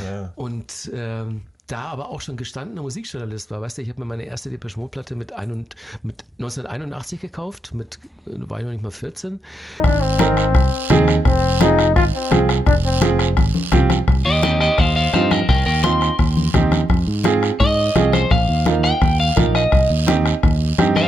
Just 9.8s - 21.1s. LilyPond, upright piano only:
\new Staff \with { instrumentName = "Upright piano" } { \time 4/4 \key c \minor \tempo 4 = 170 r4 <c' ees' bes'>8 r4. <c' ees' aes'>8 r8 | r4 <c' f' aes'>8 r4. <c' f' aes'>8 r8 | r4 <c' f' aes'>8 r4. <c' f' g'>8 r8 | r4 <c' ees' g'>8 r4. <c' ees' f'>8 r8 |
r4 <c' ees' f'>8 r4. <c' ees' g'>8 r8 | r4 <c' f' aes'>8 r4. <c' f' aes'>8 r8 | r4 <bes ees' f'>8 r4. <bes ees' f'>8 r8 | r4 <c' ees' g'>8 r4. <c' ees' g'>8 r8 | }